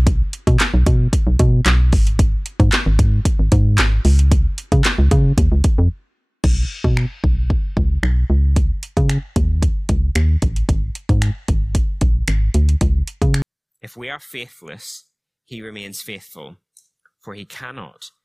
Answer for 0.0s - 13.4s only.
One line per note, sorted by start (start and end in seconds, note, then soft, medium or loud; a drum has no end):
0.00 0.22 B1 loud
0.07 kick loud
0.07 closed hi-hat medium
0.33 closed hi-hat medium
0.47 0.57 B2 loud
0.47 kick medium
0.47 closed hi-hat medium
0.60 snare medium
0.60 clap loud
0.60 closed hi-hat loud
0.74 0.84 B1 loud
0.86 1.08 B2 medium
0.86 kick loud
0.86 closed hi-hat medium
1.13 kick medium
1.13 closed hi-hat loud
1.27 1.37 B1 loud
1.39 1.61 B2 loud
1.39 kick loud
1.39 closed hi-hat medium
1.66 1.94 B1 loud
1.66 snare medium
1.66 clap loud
1.66 closed hi-hat loud
1.93 2.35 G#1 loud
1.93 kick medium
1.93 open hi-hat medium
2.07 closed hi-hat soft
2.19 kick loud
2.19 closed hi-hat medium
2.46 closed hi-hat medium
2.60 2.70 G#2 loud
2.60 kick loud
2.60 closed hi-hat soft
2.72 snare medium
2.72 clap loud
2.72 closed hi-hat loud
2.86 3.01 G#1 loud
2.99 3.20 G#2 loud
2.99 kick loud
2.99 closed hi-hat medium
3.25 kick medium
3.25 closed hi-hat loud
3.39 3.49 G#1 loud
3.52 3.80 G#2 loud
3.52 kick loud
3.52 closed hi-hat medium
3.78 4.00 G#1 loud
3.78 snare medium
3.78 clap loud
3.78 closed hi-hat loud
4.05 4.47 C#2 loud
4.05 open hi-hat medium
4.19 closed hi-hat medium
4.32 kick loud
4.32 closed hi-hat medium
4.58 closed hi-hat medium
4.72 4.82 C#3 loud
4.72 kick loud
4.72 closed hi-hat soft
4.85 snare medium
4.85 clap loud
4.85 closed hi-hat loud
4.99 5.09 C#2 loud
5.11 5.32 C#3 loud
5.11 kick loud
5.11 closed hi-hat medium
5.38 5.49 D#2 loud
5.38 kick medium
5.38 closed hi-hat loud
5.52 5.62 C#2 medium
5.64 kick loud
5.64 closed hi-hat medium
5.78 5.88 F2 medium
6.44 6.65 B1 loud
6.44 kick loud
6.44 crash medium
6.84 7.06 B2 loud
6.84 kick medium
6.97 finger snap loud
7.24 7.56 B1 medium
7.24 kick medium
7.50 kick medium
7.77 7.98 C#2 medium
7.77 kick medium
8.03 8.24 B1 medium
8.03 finger snap loud
8.30 8.72 C#2 medium
8.56 kick loud
8.56 closed hi-hat medium
8.83 closed hi-hat medium
8.97 9.18 C#3 medium
8.97 kick medium
8.97 closed hi-hat soft
9.09 finger snap loud
9.09 closed hi-hat medium
9.36 9.68 D#2 medium
9.36 kick medium
9.36 closed hi-hat medium
9.62 kick medium
9.62 closed hi-hat medium
9.89 10.10 C#2 medium
9.89 kick loud
9.89 closed hi-hat medium
10.15 10.37 D#2 medium
10.15 finger snap loud
10.15 closed hi-hat medium
10.42 10.63 A1 medium
10.42 kick medium
10.42 closed hi-hat medium
10.56 closed hi-hat soft
10.69 10.90 G#1 loud
10.69 kick loud
10.69 closed hi-hat medium
10.95 closed hi-hat medium
11.09 11.30 G#2 loud
11.09 kick medium
11.09 closed hi-hat soft
11.22 finger snap loud
11.22 closed hi-hat medium
11.48 11.81 G#1 medium
11.48 kick loud
11.48 closed hi-hat medium
11.75 kick medium
11.75 closed hi-hat medium
12.01 12.23 A#1 medium
12.01 kick loud
12.01 closed hi-hat medium
12.28 12.49 G#1 medium
12.28 finger snap loud
12.28 closed hi-hat medium
12.54 12.76 D2 medium
12.54 closed hi-hat medium
12.69 closed hi-hat soft
12.81 13.02 C#2 loud
12.81 kick loud
12.81 closed hi-hat medium
13.07 closed hi-hat medium
13.22 13.42 C#3 medium
13.22 kick medium
13.22 closed hi-hat soft
13.34 finger snap loud
13.34 closed hi-hat medium